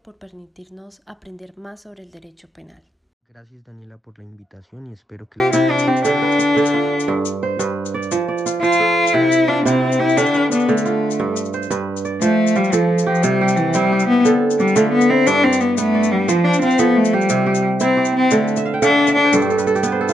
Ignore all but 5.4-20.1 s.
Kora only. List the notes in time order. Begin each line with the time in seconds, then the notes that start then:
Already playing: C3 F4 A4
5.53 C3 E4
5.87 G4
6.05 D3
6.22 B4
6.39 D4
6.56 D3
6.74 F4
7.08 G2
7.43 C5
7.59 G2 B4
7.94 D5
8.11 F3
8.28 D5
8.46 F4
8.63 F3
8.80 A4
9.14 C3
9.48 F4
9.65 C3 E4
10.00 G4
10.17 D3
10.35 B4
10.52 D4
10.69 D3
10.85 F4
11.20 G2
11.54 C5
11.70 G2 B4
12.05 D5
12.22 F3 C5
12.56 F4
12.73 F3 A4
13.06 G4
13.24 C3
13.41 G4
13.75 C4 E4
13.92 G4
14.25 D3 A4
14.60 D4
14.76 D3 F4
15.10 E4
15.27 G2
15.45 D5
15.78 B3
15.95 D5
16.28 F3 C5
16.62 F4
16.79 F3 A4
17.13 G4
17.30 C3
17.46 G4
17.81 C4 E4
17.97 G4
18.31 D3
18.57 E5
18.65 F5
18.74 G5
18.82 D3 F5
18.90 E5
18.99 D5
19.08 E5
19.16 D5
19.25 C5
19.34 G2 A4
19.42 G4
19.50 A4
19.58 B4
19.67 A4
19.75 G4
19.83 B3 B4
19.92 C5
20.01 A4
20.09 F4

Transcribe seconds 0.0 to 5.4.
por permitirnos aprender más sobre el derecho penal. Gracias Daniela por la invitación y espero que